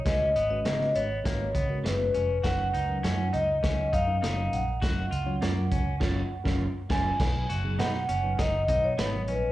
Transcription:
<<
  \new Staff \with { instrumentName = "Vibraphone" } { \time 4/4 \key fis \major \tempo 4 = 101 dis''8. dis''8. cis''4. b'4 | fis''4. dis''4 eis''4 fis''8~ | fis''2. r8 gis''8~ | gis''8 r8 fis''4 dis''8. cis''8. b'8 | }
  \new Staff \with { instrumentName = "Clean electric guitar" } { \time 4/4 \key fis \major r4 <b fis' gis' cis''>8 r4. <b fis' gis' cis''>8 r8 | r4 <ais dis' fis' cis''>8 r4. <ais dis' fis' cis''>8 r8 | r4 <cis' eis' ais' cis''>8 r8 <cis' eis' ais' cis''>8 r16 <cis' eis' ais' cis''>8 r16 <cis' eis' ais' cis''>8 | r4 <b dis' fis' b'>8 r4. <b dis' fis' b'>8 r8 | }
  \new Staff \with { instrumentName = "Tine electric piano" } { \time 4/4 \key fis \major <gis cis' fis' b'>8 r16 <gis cis' fis' b'>16 r16 <gis cis' fis' b'>8 r16 <gis cis' fis' b'>8 r16 <gis cis' fis' ais'>16 r16 <gis cis' fis' b'>8 r16 | <fis cis' dis' ais'>8 r16 <fis cis' dis' ais'>16 r16 <fis cis' dis' eis'>8 r16 <fis cis' dis' ais'>8 r16 <fis cis' dis' ais'>16 r16 <fis cis' dis' ais'>8 r16 | <fis cis' eis' ais'>8 r16 <fis cis' eis' cis''>16 r16 <fis cis' eis' ais'>8 r16 <fis cis' eis' cis''>8 r16 <fis cis' eis' ais'>8 r16 <fis cis' eis' ais'>8 | <fis b dis' b'>8 r16 <fis b dis' gis'>8 r8 <fis b dis' b'>8 r16 <fis b dis' b'>8 r16 <fis b dis' ais'>8 r16 | }
  \new Staff \with { instrumentName = "Clean electric guitar" } { \time 4/4 \key fis \major cis'8 b8 ais8 b8 ais8 b8 r8 cis'8 | fis'8 dis'8 cis'8 dis'8 cis'8 dis'8 dis'4 | fis'8 eis'8 ais8 cis'8 r2 | r8 fis'8 dis'8 cis'8 dis'8 dis'8 b8 cis'8 | }
  \new Staff \with { instrumentName = "Fingered electric bass" } { \clef bass \time 4/4 \key fis \major cis,8 gis,,8 cis8 gis,,8 gis,,8 cis8 fis,,8 eis,,8 | fis,,8 cis,8 fis,8 cis,8 cis,8 fis,8 fis,,8 ais,,8 | fis,,8 cis,8 fis,8 cis,8 fis,,8 r16 fis,,8 r16 fis,,8 | b,,8 fis,,8 b,8 fis,,8 fis,,8 b,8 gis,,8 ais,,8 | }
  \new DrumStaff \with { instrumentName = "Drums" } \drummode { \time 4/4 <hh bd sn>8 hh8 <hh sn>16 sn16 hh8 <hh bd sn>8 <hh bd>8 <hh sn>8 hh8 | <hh bd sn>8 hh8 <hh sn>8 hh8 <hh bd sn>8 <hh bd>8 <hh sn>8 hh8 | <hh bd sn>8 hh8 <hh sn>8 <hh bd>8 <cymc bd sn>8. <bd sn>16 r8 <cymc bd sn>8 | <cymc bd sn>8 hh8 <hh sn>16 sn16 hh8 <hh bd sn>8 <hh bd>8 <hh sn>8 hh8 | }
>>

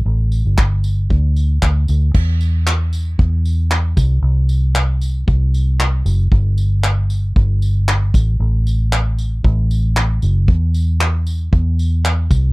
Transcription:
<<
  \new Staff \with { instrumentName = "Fingered electric bass" } { \clef bass \time 4/4 \key c \lydian \tempo 4 = 115 a,,8. g,,4~ g,,16 d,4 d,8 d,8 | e,2 e,4. c,8 | c,2 c,4. fis,,8 | g,,2 g,,4. a,,8 |
a,,2 a,,4. fis,,8 | e,2 e,4. c,8 | }
  \new DrumStaff \with { instrumentName = "Drums" } \drummode { \time 4/4 r8 tamb8 <hc bd>8 tamb8 bd8 tamb8 <hc bd>8 tamb8 | <cymc bd>8 tamb8 hc8 tamb8 bd8 tamb8 hc8 <bd tamb>8 | r8 tamb8 hc8 tamb8 bd8 tamb8 hc8 tamb8 | bd8 tamb8 hc8 tamb8 bd8 tamb8 hc8 <bd tamb>8 |
r8 tamb8 hc8 tamb8 bd8 tamb8 hc8 tamb8 | bd8 tamb8 hc8 tamb8 bd8 tamb8 hc8 <bd tamb>8 | }
>>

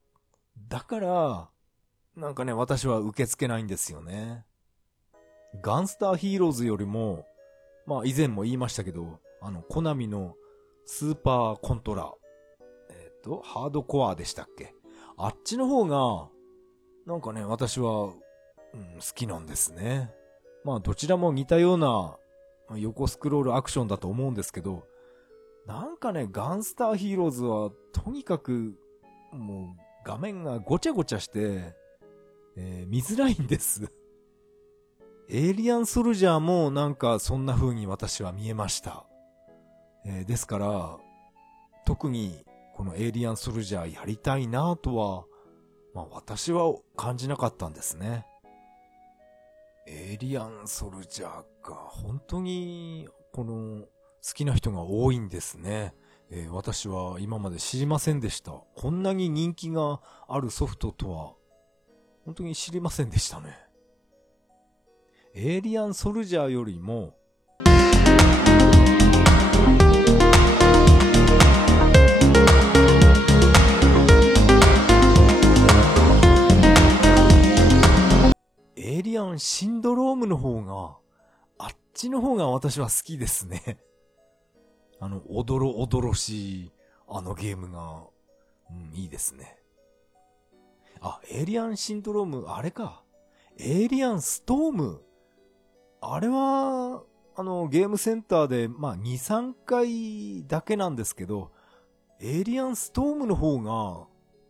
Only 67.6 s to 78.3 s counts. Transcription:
<<
  \new Staff \with { instrumentName = "Electric grand piano" } { \time 4/4 \key f \minor \tempo 4 = 112 f'8 r16 ees'8 r16 ees'2~ ees'16 r16 | g'8 r16 f'8 r16 f'2~ f'16 r16 | c''8 r16 bes'8 r16 bes'2~ bes'16 r16 | bes'8 r16 g'8 r16 f'2~ f'16 r16 |
f'8 r16 ees'8 r16 ees'2~ ees'16 r16 | }
  \new Staff \with { instrumentName = "String machine" } { \time 4/4 \key f \minor << { <aes c' c''>1 | <g bes ees''>1 | <f aes des''>1 | <aes c' c''>1~ |
<aes c' c''>1 | } \\ { <f' g'>1 | <ees' bes'>1 | <des' aes'>1 | <ees' bes'>1 |
<f' g'>1 | } >> }
  \new Staff \with { instrumentName = "Synth arpeggio sound" } { \clef bass \time 4/4 \key f \minor f16 g16 aes16 c'16 f16 g16 aes16 c'16 f16 g16 aes16 c'16 f16 g16 aes16 c'16 | ees16 g16 bes16 ees'16 ees16 g16 bes16 ees'16 ees16 g16 bes16 ees'16 ees16 g16 bes16 ees'16 | f16 aes16 des'16 f'16 f16 aes16 des'16 f'16 f16 aes16 des'16 f'16 f16 aes16 des'16 f'16 | ees16 aes16 bes16 c'16 ees16 aes16 bes16 c'16 ees16 aes16 aes16 c'16 ees'16 ees16 aes'16 aes16 |
f16 g16 aes16 c'16 f16 g16 aes16 c'16 f16 g16 aes16 c'16 f16 g16 aes16 c'16 | }
  \new Staff \with { instrumentName = "Analog synth bass" } { \clef bass \time 4/4 \key f \minor f,,16 r16 f,,16 f,,16 f,,16 r16 f,,16 f,,16 f,,16 r16 f,,16 f,,16 ees,,16 r16 f,,16 f,,16 | ees,,16 r16 ees,,16 ees,,16 ees,,16 r16 ees,,16 ees,,16 ees,,16 r16 ees,,16 ees,,16 des,16 r16 ees,,16 ees,,16 | des,16 r16 des,16 des,16 des,16 r16 des,16 des,16 des,16 r16 des,16 des,16 aes,,16 r16 des,16 des,16 | aes,,16 r16 aes,,16 aes,,16 aes,,16 r16 aes,,16 aes,,16 aes,,16 r16 aes,,16 aes,,16 aes,16 r16 ees,16 aes,,16 |
f,,16 r16 f,,16 f,,16 f,,16 r16 f,,16 f,,16 f,,16 r16 f,,16 f,,16 ees,,16 r16 f,,16 f,,16 | }
  \new DrumStaff \with { instrumentName = "Drums" } \drummode { \time 4/4 <cymc hh bd>16 hh16 hh16 hh16 <hc hh bd>16 hh16 hh16 hh16 <hh bd>16 hh16 hh16 hh16 <hc hh bd>16 hh16 hh8 | <hh bd>16 hh16 hh16 hh16 <hc hh bd>16 hh16 hh16 hh16 <hh bd>16 <hc hh>16 hh16 hh16 <hc hh bd>16 hh16 hh8 | <hh bd>16 hh16 hh16 hh16 <hc hh bd>16 hh16 hh16 hh16 <hh bd>16 hh16 hh16 hh16 <hc hh bd>16 hh16 hh8 | <hh bd>16 hh16 hh16 hh16 <hc hh bd>16 hh16 hh16 hh16 <hh bd>16 <hc hh>16 hh16 hh16 <hc hh bd>16 hh16 hh8 |
<hh bd>16 hh16 <cgho hh>16 hh16 <hc hh bd>16 hh16 hh16 hh16 <hh bd>16 hh16 hh16 hh16 <hc hh bd>16 <cgho hh>16 hh8 | }
>>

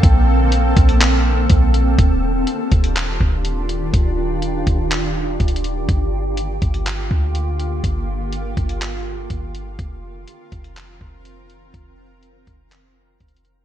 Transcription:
<<
  \new Staff \with { instrumentName = "Ambient pad" } { \time 4/4 \key g \minor \tempo 4 = 123 << { a'1 | g'1~ | g'1~ | g'1~ |
g'1 | bes'1~ | bes'1 | } \\ { <d bes c'>1 | <ees d' f'>1~ | <ees d' f'>1 | <d bes f'>1~ |
<d bes f'>1 | <ees c' f'>1~ | <ees c' f'>1 | } >> }
  \new Staff \with { instrumentName = "808-style bass" } { \clef bass \time 4/4 \key g \minor bes,,4. bes,,4. bes,,4 | ees,,4 r8 ees,,4 ees,,4. | ees,,4. ees,,4. ees,,4 | g,,4. g,,4 d,4. |
g,,4. g,,4. g,,4 | f,,4 r8 f,,4 f,,4. | f,,4. f,,4. f,,4 | }
  \new DrumStaff \with { instrumentName = "Drums" } \drummode { \time 4/4 <hh bd>4 hh8 <hh bd>16 hh16 <hc hh>4 <hh bd>8 hh8 | <hh bd>4 hh8 <hh bd>16 hh16 <hc hh>8 bd8 hh8 hh8 | <hh bd>4 hh8 <hh bd>8 <hc hh>4 \tuplet 3/2 { <hh bd>16 hh16 hh16 hh16 r16 r16 } | <hh bd>4 hh8 <hh bd>16 hh16 <hc hh>8 bd8 hh8 hh8 |
<hh bd>4 hh8 <hh bd>16 hh16 <hc hh>4 <hh bd>8 hh8 | <hh bd>4 hh8 <hh bd>16 hh16 <hc hh>8 bd8 hh8 hh8 | <hh bd>4 hh8 <hh bd>8 <hc hh>4 \tuplet 3/2 { <hh bd>16 hh16 hh16 hh16 r16 r16 } | }
>>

